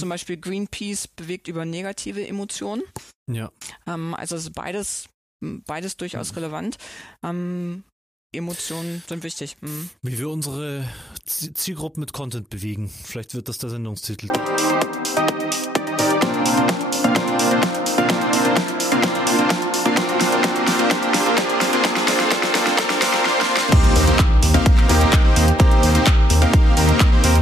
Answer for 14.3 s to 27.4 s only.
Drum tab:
CC |------------------------------------------------|------------------------------------------------|------------------------------------------------|------------------------------------------------|
HH |x--x--o--x--x--x--o--x--x--x--o--x--x--x--o--x--|x--x--o--x--x--x--o--x--x--x--o--x--x--x--o--x--|x--x--o--x--x--x--o--x--x--x--o--x--x--x--o--x--|x--x--o--x--x--x--o--x--x--x--o--x--x--x--o--x--|
CP |------------------------------------------------|------------------------------------------------|------------------------------------------------|------------------------------------------------|
SD |------------------------------------------------|o-----------o-----------o-----------o-----------|o-----------o-----------o-----------o-----------|o-----o-----o-----o-----o-----o-----o-----o-----|
BD |o-----------o-----------o-----------o-----------|o-----------o-----------o-----------o-----------|o-----------o-----------o-----------o-----------|o-----------o-----------o-----------o-----------|

CC |------------------------------------------------|x-----------------------------------------------|------------------------------------------------|
HH |x--x--o--x--x--x--o--x--x--x--o--x--------------|x--x--o--x--x-----o--x--x-----o--x--x-----o--x--|x--x--o--x--x-----o--x--x-----o--x--x-----o--x--|
CP |------------------------------------------------|------------x--------------x--------x-----------|------------x-----------------------x-----------|
SD |o--o--o--o--o--o--o--o--o--o--o--o--o---o---o---|------------------------------------------------|------------------------------------------------|
BD |o-----------o-----------o-----------------------|o-----------o-----------o-----------o-----------|o-----------o-----------o-----------o-----------|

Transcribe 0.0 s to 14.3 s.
Zum Beispiel Greenpeace bewegt über negative Emotionen. Ja. Ähm, also es ist beides, beides durchaus mhm. relevant. Ähm, Emotionen sind wichtig. Mhm. Wie wir unsere Zielgruppe mit Content bewegen. Vielleicht wird das der Sendungstitel.